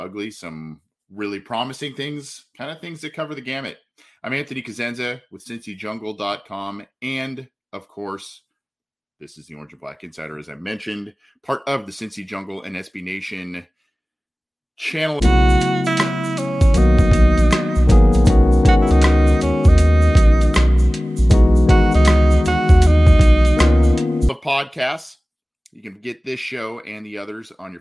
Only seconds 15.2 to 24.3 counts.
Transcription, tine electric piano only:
X:1
M:4/4
L:1/16
Q:"Swing 16ths" 1/4=79
K:B
V:1 name="Tine electric piano"
[=C,^C,F,=A,B,E]6 z2 [D,F,^A,B,F]4- [D,F,A,B,F] z [D,F,A,B,G]2 | [D,G,B,CF]2 [D,G,B,CF]6 z8 | [E,G,B,DF]2 [D,G,B,DF]6 z4 [D,A,B,C^E]4 |]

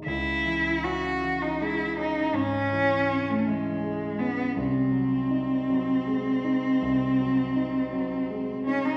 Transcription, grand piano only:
X:1
M:12/8
L:1/8
Q:3/8=54
K:G#phr
V:1 name="Grand piano" clef=bass
C,, E, C E, G, C G,, E, C E, G, C | ^B,,, F, D F, G, D B,,, F, D F, G, D |]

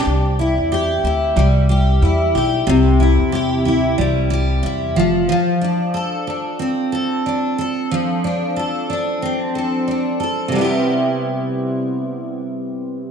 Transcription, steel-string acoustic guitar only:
X:1
M:4/4
L:1/8
Q:"Swing 16ths" 1/4=92
K:C
V:1 name="Steel-string acoustic guitar"
z E G E G, G E G | C, E G E G, G E F, | F, D A D C A D A | F, D A D C A D A |
[C,G,B,EG]8 |]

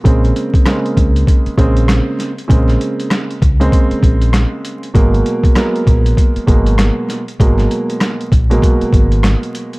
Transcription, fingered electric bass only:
X:1
M:4/4
L:1/16
Q:"Swing 16ths" 1/4=98
K:Bbphr
V:1 name="Fingered electric bass" clef=bass
B,,,2 z4 D,,2 z2 B,,,3 z3 | B,,,2 z4 D,,2 z2 B,,,3 z3 | A,,,2 z4 B,,,2 z2 A,,,3 z3 | A,,,2 z4 B,,,2 z2 A,,,3 z3 |]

